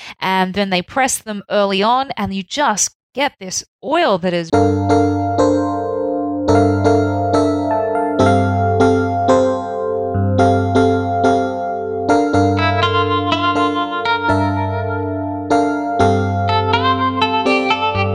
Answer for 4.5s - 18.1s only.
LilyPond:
<<
  \new Staff \with { instrumentName = "FM electric piano" } { \time 4/4 \key bes \lydian \tempo 4 = 123 << { r1 | r2 r8 a''8 f''4 | r1 | r1 |
r1 | r1 | r1 | } \\ { <d' a' bes' f''>8. <d' a' bes' f''>4 <d' a' bes' c''>4.~ <d' a' bes' c''>16 r8 | <d' a' bes' e'' f''>8. <d' a' bes' f''>4 <d' a' bes' e''>4.~ <d' a' bes' e''>16 <c' g' a' e'' f''>8~ | <c' g' a' e'' f''>8. <c' g' a' f''>4 <c' g' a' c''>4.~ <c' g' a' c''>16 r8 | <c' g' a' f''>8. <c' g' a' f''>4 <c' g' a' f''>4.~ <c' g' a' f''>16 <d' a' bes' f''>8 |
<d' a' bes' f''>4.~ <d' a' bes' f''>16 r8. <d' a' bes' f''>4. | <d' bes' e'' a''>4.~ <d' bes' e'' a''>16 r8. <d' a' bes' f''>4 <c' g' a' f''>8~ | <c' g' a' f''>4~ <c' g' a' f''>16 r4 r16 <c' g' a' d''>4. | } >> }
  \new Staff \with { instrumentName = "FM electric piano" } { \clef bass \time 4/4 \key bes \lydian g,1 | g,2.~ g,8 g,8~ | g,2.~ g,8 g,8~ | g,2.~ g,8 r8 |
g,1 | g,2.~ g,8 g,8~ | g,2.~ g,8 g,8 | }
  \new Staff \with { instrumentName = "Clean electric guitar" } { \time 4/4 \key bes \lydian r1 | r1 | r1 | r1 |
r8 e'8 f'4 f'4. bes'8~ | bes'4. r2 r8 | r8 a'8 c''4 a'8 g'8 a'8 g'8 | }
>>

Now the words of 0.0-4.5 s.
And then they press them early on, and you just get this oil that is